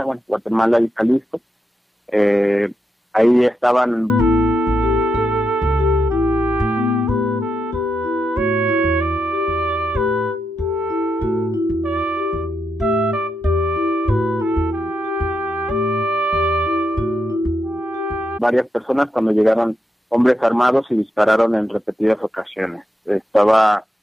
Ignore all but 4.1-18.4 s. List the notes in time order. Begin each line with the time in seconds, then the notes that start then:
Already playing: B4
4.19 A1 E4 A4
4.67 A1
4.82 G4
5.14 A1 A4
5.62 C#2
5.79 G4
6.10 A1 E4 G4
6.60 A2
6.77 B3
7.08 A2 G4 B4
7.41 A4
7.72 E2 G4 B4
8.04 E4
8.36 A2 F#4 C#5
8.68 E4
8.84 E2
9.01 D5
9.32 G4
9.48 E2
9.95 A2 G4 B4
10.59 E2 G4 A4
10.90 E4
11.22 A2 F#4
11.54 E4
11.69 E2
11.85 D5
12.17 G4
12.33 E2
12.80 A2 G4 E5
13.13 D5
13.44 E2 G4 D5
13.76 E4
14.08 A2 F#4 B4
14.40 E4 A4
14.56 E2
14.73 G4
15.04 G4
15.20 E2
15.69 A2 G4 D5
16.33 E2 G4
16.66 E4
16.97 A2 F#4
17.30 E4
17.45 E2
17.64 G4
17.94 G4
18.10 E2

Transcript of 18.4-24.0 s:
varias personas cuando llegaron hombres armados y dispararon en repetidas ocasiones. Estaba